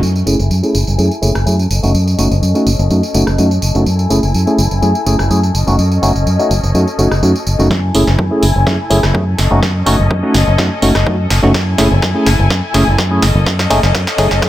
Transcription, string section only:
0.03 1.69 E4 medium
0.03 7.67 A4 medium
0.03 1.69 G#5 medium
1.71 3.85 C#4 medium
1.71 3.85 D#5 medium
3.87 5.53 E4 medium
3.87 5.53 G#5 medium
5.55 7.69 C#4 medium
5.55 7.69 D#5 medium
7.70 9.37 E4 medium
7.70 13.19 A4 medium
7.70 9.37 G#5 medium
9.39 11.52 C#4 medium
9.39 11.52 D#5 medium
11.54 13.21 E4 medium
11.54 13.21 G#5 medium
13.22 14.48 C#4 medium
13.22 14.48 A4 medium
13.22 14.48 D#5 medium

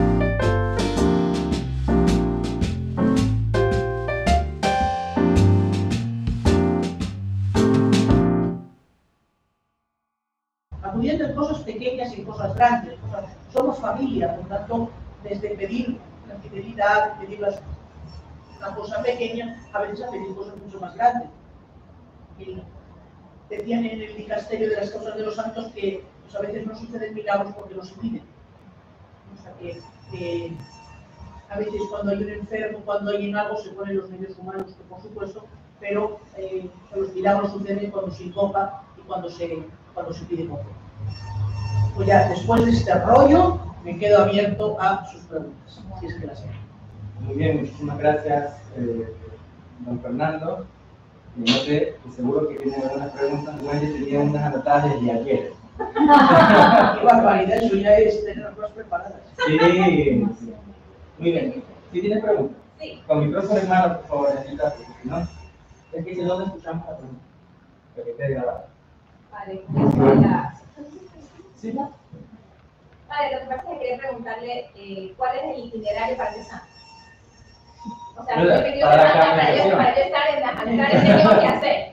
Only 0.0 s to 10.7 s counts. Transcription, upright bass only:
0.00 0.40 A1 medium
0.42 0.95 G1 medium
0.96 1.50 D2 medium
1.51 2.05 C2 medium
2.07 2.60 A#1 medium
2.61 3.15 F1 medium
3.16 3.69 A1 medium
3.71 4.24 A#1 medium
4.26 4.79 D2 medium
4.80 5.34 F2 medium
5.36 5.89 G2 medium
5.90 6.44 A#2 medium
6.45 6.99 F2 medium
7.00 7.53 G2 medium
7.54 8.08 A2 medium
8.10 8.44 A#1 medium

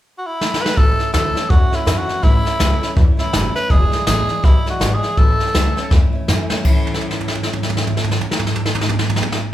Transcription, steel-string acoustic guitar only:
0.76 0.99 A2 medium
0.76 0.99 E3 medium
0.76 0.99 A3 medium
0.76 0.98 C#4 medium
0.76 0.97 E4 medium
0.98 1.12 A3 soft
0.98 1.13 C#4 soft
0.98 1.13 E4 soft
1.12 1.35 A2 medium
1.12 1.35 E3 medium
1.12 1.35 A3 medium
1.12 1.34 C#4 medium
1.12 1.33 E4 medium
1.34 1.49 A3 soft
1.34 1.50 C#4 medium
1.34 1.50 E4 medium
1.49 1.71 E3 medium
1.49 1.72 A3 medium
1.49 1.70 C#4 medium
1.49 1.69 E4 medium
1.70 1.86 A3 soft
1.70 1.86 C#4 medium
1.70 1.86 E4 medium
1.85 2.08 A2 medium
1.85 2.08 E3 medium
1.85 2.09 A3 medium
1.85 2.08 C#4 medium
1.85 2.06 E4 medium
2.07 2.22 A3 soft
2.07 2.22 C#4 soft
2.07 2.23 E4 medium
2.22 2.45 A2 medium
2.22 2.45 E3 medium
2.22 2.45 A3 medium
2.22 2.45 C#4 medium
2.22 2.44 E4 medium
2.45 2.60 A3 soft
2.45 2.60 C#4 soft
2.45 2.60 E4 medium
2.60 2.82 A2 medium
2.60 2.82 E3 medium
2.60 2.82 A3 medium
2.60 2.81 C#4 medium
2.60 2.80 E4 medium
2.81 2.95 A3 medium
2.81 2.96 C#4 medium
2.81 2.96 E4 medium
2.95 3.18 E3 medium
2.95 3.18 A3 medium
2.95 3.17 C#4 medium
2.95 3.16 E4 medium
3.17 3.32 A3 soft
3.17 3.33 C#4 soft
3.17 3.33 E4 medium
3.33 3.55 A2 medium
3.33 3.55 E3 medium
3.33 3.55 A3 medium
3.33 3.55 C#4 medium
3.33 3.53 E4 medium
3.55 3.70 A3 soft
3.55 3.70 C#4 medium
3.55 3.70 E4 medium
3.69 3.91 E2 medium
3.69 3.92 B2 medium
3.69 3.92 E3 medium
3.69 3.92 G#3 medium
3.69 3.91 D4 medium
3.69 3.90 E4 medium
3.91 4.06 E3 soft
3.91 4.06 G#3 soft
3.91 4.07 D4 medium
3.91 4.06 E4 medium
4.06 4.28 E2 medium
4.06 4.29 B2 medium
4.06 4.29 E3 medium
4.06 4.29 G#3 medium
4.06 4.28 D4 medium
4.06 4.26 E4 medium
4.28 4.41 E3 soft
4.28 4.42 G#3 medium
4.28 4.43 D4 medium
4.28 4.43 E4 medium
4.43 4.65 E3 medium
4.43 4.65 G#3 medium
4.43 4.64 D4 medium
4.43 4.64 E4 medium
4.65 4.79 E3 soft
4.65 4.80 G#3 medium
4.65 4.80 D4 medium
4.65 4.80 E4 medium
4.80 5.02 E2 medium
4.80 5.02 B2 medium
4.80 5.02 E3 medium
4.80 5.03 G#3 medium
4.80 5.02 D4 medium
4.80 5.01 E4 medium
5.02 5.16 E3 soft
5.02 5.17 G#3 soft
5.02 5.18 D4 soft
5.02 5.17 E4 medium
5.17 5.39 A2 medium
5.17 5.39 E3 medium
5.17 5.39 A3 medium
5.17 5.39 C#4 medium
5.17 5.37 E4 medium
5.39 5.54 A3 soft
5.39 5.54 C#4 soft
5.39 5.54 E4 medium
5.54 5.76 A2 medium
5.54 5.76 E3 medium
5.54 5.76 A3 medium
5.54 5.76 C#4 medium
5.54 5.75 E4 medium
5.76 5.90 A3 medium
5.76 5.91 C#4 medium
5.76 5.91 E4 medium
5.90 6.13 E3 medium
5.90 6.13 A3 medium
5.90 6.13 C#4 medium
5.90 6.12 E4 medium
6.13 6.28 A3 medium
6.13 6.29 C#4 medium
6.13 6.28 E4 medium
6.28 6.50 A2 medium
6.28 6.50 E3 medium
6.28 6.51 A3 loud
6.28 6.50 C#4 medium
6.28 6.48 E4 loud
6.50 6.65 A3 medium
6.50 6.65 C#4 medium
6.50 6.65 E4 medium
6.63 9.54 A2 medium
6.63 9.54 E3 medium
6.63 9.54 A3 medium
6.68 9.54 C#4 medium
6.68 9.54 E4 loud

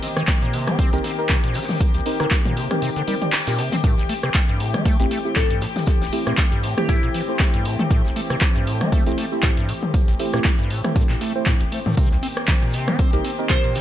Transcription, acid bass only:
0.03 0.07 C4 loud
0.17 0.23 D#3 medium
0.42 0.55 A#2 medium
0.53 0.69 C3 loud
0.68 0.77 C4 loud
0.79 0.90 C4 medium
0.93 0.99 C2 loud
1.04 1.12 C4 medium
1.30 1.37 C3 medium
1.44 1.57 A#2 medium
1.55 1.60 D3 medium
1.95 2.01 C2 loud
2.20 2.26 D3 medium
2.46 2.58 A#2 medium
2.57 2.68 C3 medium
2.82 2.90 C3 medium
2.96 3.03 D3 medium
3.08 3.15 G3 medium
3.47 3.60 A#2 medium
3.58 3.70 C3 medium
3.73 3.76 C4 medium
3.84 3.96 A2 medium
3.98 4.04 A1 loud
4.09 4.14 A3 loud
4.24 4.30 C3 medium
4.49 4.62 G2 medium
4.60 4.76 A2 loud
4.74 4.84 A3 loud
4.86 4.97 A3 medium
5.00 5.06 A1 loud
5.11 5.19 A3 medium
5.36 5.44 A2 medium
5.50 5.63 G2 medium
5.62 5.67 A#2 medium
6.01 6.08 A1 loud
6.27 6.33 A#2 medium
6.52 6.65 G2 medium
6.63 6.75 A2 medium
6.89 6.97 A2 medium
7.03 7.09 A#2 medium
7.14 7.22 E3 medium
7.54 7.67 G2 medium
7.65 7.77 A2 medium
7.79 7.83 A3 medium
7.91 8.02 A2 medium
8.05 8.11 A1 loud
8.16 8.21 A3 loud
8.30 8.36 C3 medium
8.56 8.68 G2 medium
8.67 8.83 A2 loud
8.81 8.90 A3 loud
8.92 9.04 A3 medium
9.06 9.13 A1 loud
9.18 9.26 A3 medium
9.43 9.51 A2 medium
9.57 9.70 G2 medium
9.69 9.73 A#2 medium
10.08 10.14 A1 loud
10.34 10.40 A#2 medium
10.59 10.72 G2 medium
10.70 10.82 A2 medium
10.96 11.03 A2 medium
11.10 11.16 A#2 medium
11.21 11.33 A3 medium
11.46 11.54 A2 loud
11.61 11.64 A1 loud
11.72 11.80 A3 medium
11.86 11.95 A2 medium
11.97 12.09 C3 medium
12.11 12.18 C2 loud
12.23 12.28 C4 loud
12.48 12.56 D#3 medium
12.62 12.75 A#2 medium
12.74 12.89 C3 loud
12.88 12.97 C4 loud
12.99 13.11 C4 medium
13.13 13.20 C2 loud
13.25 13.32 C4 medium
13.50 13.58 C3 medium
13.64 13.77 A#2 medium
13.75 13.80 D3 medium

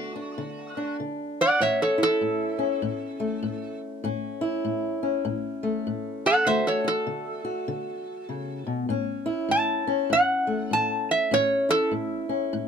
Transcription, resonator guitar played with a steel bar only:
0.00 0.96 F#4 loud
1.41 1.61 D5 medium
1.41 1.60 F#5 medium
1.61 1.80 C#5 medium
1.61 1.81 E5 medium
1.82 2.00 A4 medium
1.82 2.01 C#5 medium
2.03 3.80 A4 loud
6.26 6.46 A4 medium
6.26 6.46 F#5 medium
6.47 6.65 C5 medium
6.47 6.66 E5 loud
6.67 6.86 A4 medium
6.67 6.87 C#5 medium
6.88 8.65 A4 loud
9.51 10.09 A5 loud
10.13 10.70 F#5 loud
10.73 11.08 A5 loud
11.11 11.32 E5 loud
11.34 11.68 C#5 loud
11.71 11.92 A4 loud

